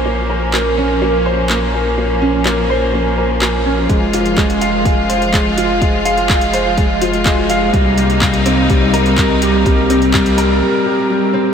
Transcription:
<<
  \new Staff \with { instrumentName = "Grand piano" } { \time 4/4 \key bes \dorian \tempo 4 = 125 bes8 bes'8 bes8 des'8 bes8 c''8 bes8 bes'8 | bes8 des'8 bes8 c''8 bes8 bes'8 bes8 des'8 | aes8 f'8 aes8 f''8 aes8 c''8 aes8 f'8 | aes8 f''8 aes8 c''8 aes8 f'8 aes8 f''8 |
g8 g'8 g8 c'8 g8 bes'8 g8 g'8 | g8 c'8 g8 bes'8 g8 g'8 g8 c'8 | }
  \new Staff \with { instrumentName = "String section" } { \time 4/4 \key bes \dorian << { <bes des'>1~ | <bes des'>1 | <aes f'>1~ | <aes f'>1 |
<c bes ees'>1~ | <c bes ees'>2 r2 | } \\ { f1~ | f1~ | f1~ | f1 |
g1~ | g2 r2 | } >> }
  \new Staff \with { instrumentName = "Sub bass" } { \clef bass \time 4/4 \key bes \dorian bes,,1~ | bes,,1 | f,,1~ | f,,1 |
c,1~ | c,2 r2 | }
  \new DrumStaff \with { instrumentName = "Drums" } \drummode { \time 4/4 r4 hc4 r4 hc4 | r4 hc4 r4 hc4 | <hh bd>8 hh16 hh16 <hc bd>16 hh16 hh8 <hh bd>8 hh16 hh16 <hc hh bd>8 hh8 | <hh bd>8 hh16 hh16 <hc bd>16 hh16 hh8 <hh bd>8 hh16 hh16 <hc hh bd>8 hh8 |
<hh bd>8 hh16 hh16 <hc bd>16 hh16 hh8 <hh bd>8 hh16 hh16 <hc hh bd>8 hh8 | <hh bd>8 hh16 hh16 <hc bd>16 hh16 hh8 r4 r4 | }
>>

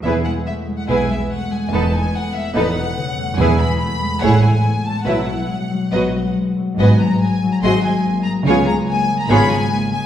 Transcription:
<<
  \new Staff \with { instrumentName = "Violin section" } { \time 4/4 \key e \major \tempo 4 = 144 e''8 fis''8 e''8. fis''16 gis''8 e''8 fis''8 gis''8 | a''8 gis''8 fis''8 e''8 fis''2 | gis''8 b''8 b''4 fis''8 gis''4 a''8 | fis''2. r4 |
\key gis \minor gis''8 ais''8 gis''8. ais''16 bis''8 gis''4 ais''8 | gis''8 ais''8 gis''8. ais''16 b''8 gis''4 gis''8 | }
  \new Staff \with { instrumentName = "Violin section" } { \time 4/4 \key e \major <gis' b'>8 r4. <gis' b'>8 r4. | <a' b'>8 r4. <a' b'>8 r4. | <gis' b'>8 r4. <gis' cis''>8 r4. | <b' e''>8 r4. <b' dis''>8 r4. |
\key gis \minor <b' dis''>8 r4. <gis' dis''>8 r4. | <gis' cis''>8 r4. <gis' cis''>8 r4. | }
  \new Staff \with { instrumentName = "Viola section" } { \time 4/4 \key e \major <b e'>8 r4. <b e'>8 r4. | <b dis'>8 r4. <b dis'>8 r4. | <b e'>8 r4. <a e'>8 r4. | <fis e'>8 r4. <fis fis'>8 r4. |
\key gis \minor <b fis'>8 r4. <bis fis'>8 r4. | <b eis'>8 r4. <b eis'>8 r4. | }
  \new Staff \with { instrumentName = "Harp" } { \clef bass \time 4/4 \key e \major e,8 gis8 a8 gis8 b,8 gis8 a8 gis8 | e,8 a8 b8 a8 e,8 b,8 cis8 a8 | e,8 gis8 a8 gis8 a,8 a8 b8 a8 | b,8 fis8 gis8 fis8 b,8 fis8 gis8 fis8 |
\key gis \minor gis,8 fis8 gis8 fis8 gis,8 gis8 ais8 gis8 | cis8 gis8 ais8 gis8 cis'8 gis8 ais8 gis8 | }
  \new Staff \with { instrumentName = "Cello section" } { \clef bass \time 4/4 \key e \major e,4 r4 b,4 r4 | e,4 r4 e,4 r4 | e,4 r4 a,4 r4 | b,4 r4 b,4 r4 |
\key gis \minor gis,4 r4 gis,4 r4 | cis4 r4 gis,4 r4 | }
  \new Staff \with { instrumentName = "Double bass section" } { \clef bass \time 4/4 \key e \major e,,4 r4 b,,4 r4 | e,,4 r4 e,,4 r4 | e,,4 r4 a,,4 r4 | b,,4 r4 b,,4 r4 |
\key gis \minor gis,,4 r4 gis,,4 r4 | cis,4 r4 gis,,4 r4 | }
>>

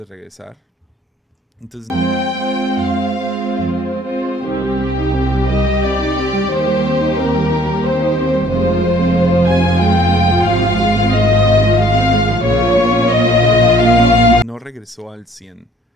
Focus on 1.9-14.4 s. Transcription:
<<
  \new Staff \with { instrumentName = "Violin section" } { \time 3/4 \key f \minor \tempo 4 = 89 <f' c''>8 <f' c''>4 <f' c''>4 <f' c''>8 | \key c \minor g'4. ees''8 d''4 | c''4 bes'4 c''4 | c''4. aes''8 g''4 |
f''4 ees''4 f''4 | \key bes \dorian des''4 ees''4 f''4 | }
  \new Staff \with { instrumentName = "Violin section" } { \time 3/4 \key f \minor g''4 f''4 r4 | \key c \minor g'2.~ | g'2. | f'2.~ |
f'2. | \key bes \dorian f'2. | }
  \new Staff \with { instrumentName = "Viola section" } { \clef bass \time 3/4 \key f \minor << { aes8 aes4 aes4 aes8 | \key c \minor c'2.~ | c'2. | aes2. |
f2.~ | \key bes \dorian f2. | } \\ { c'8 c'4 c'4 c'8 | ees16 g16 c'16 ees'16 c'16 g16 ees16 g16 c'16 ees'16 c'16 g16 | ees16 g16 c'16 ees'16 c'16 g16 ees16 g16 c'16 ees'16 c'16 g16 | c16 f16 aes16 c'16 aes16 f16 c16 f16 aes16 c'16 aes16 f16 |
c16 f16 aes16 c'16 aes16 f16 c16 f16 aes16 c'16 aes16 f16 | des16 f16 bes16 des'16 bes16 f16 des16 f16 bes16 des'16 bes16 f16 | } >> }
  \new Staff \with { instrumentName = "Cello section" } { \clef bass \time 3/4 \key f \minor f,4 f,4 f,4 | \key c \minor c,2. | ees,2. | f,2. |
aes,2. | \key bes \dorian bes,2. | }
  \new Staff \with { instrumentName = "Double bass section" } { \clef bass \time 3/4 \key f \minor r2. | \key c \minor c,2. | ees,2. | f,,2. |
aes,,2. | \key bes \dorian bes,,2. | }
>>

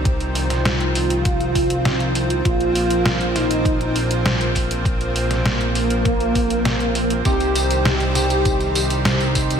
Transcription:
<<
  \new Staff \with { instrumentName = "Analog synth lead" } { \time 4/4 \key c \minor \tempo 4 = 100 r4 f'2. | f'4. ees'4. r4 | r4 bes2. | g'4. g'4. r4 | }
  \new Staff \with { instrumentName = "Analog polysynth" } { \time 4/4 \key c \minor r1 | r1 | r1 | <c c' ees' g' c''>2. <c c' ees' g' c''>4 | }
  \new Staff \with { instrumentName = "Analog synth pad" } { \clef bass \time 4/4 \key c \minor << { c'1~ | c'1~ | c'1 | c'1 | } \\ { <ees f>1 | bes1~ | bes1 | <ees g>1 | } >> }
  \new Staff \with { instrumentName = "Analog synth bass" } { \clef bass \time 4/4 \key c \minor c,1 | bes,,1~ | bes,,1 | c,1 | }
  \new DrumStaff \with { instrumentName = "Drums" } \drummode { \time 4/4 <hh bd>16 hh16 hho16 <hh sn>16 <hh sn>16 hh16 hho16 hh16 <hh bd>16 hh16 <hho bd>16 hh16 <hh sn>16 hh16 hho16 hh16 | <hh bd>16 hh16 hho16 hh16 <hh sn>16 hh16 <hho sn>16 hh16 <hh bd>16 hh16 hho16 hh16 <hh sn>16 hh16 <hho bd>16 hh16 | <hh bd>16 hh16 hho16 <hh sn>16 <hh sn>16 hh16 hho16 hh16 <hh bd>16 hh16 <hho bd>16 hh16 <hh sn>16 hh16 hho16 hh16 | <hh bd tamb>16 <hh tamb>16 <hho tamb>16 <hh tamb>16 <hh sn tamb>16 <hh tamb>16 <hho sn tamb>16 <hh tamb>16 <hh bd tamb>16 <hh tamb>16 <hho tamb>16 <hh tamb>16 <hh sn tamb>16 <hh tamb>16 <hho bd tamb>16 <hh tamb>16 | }
>>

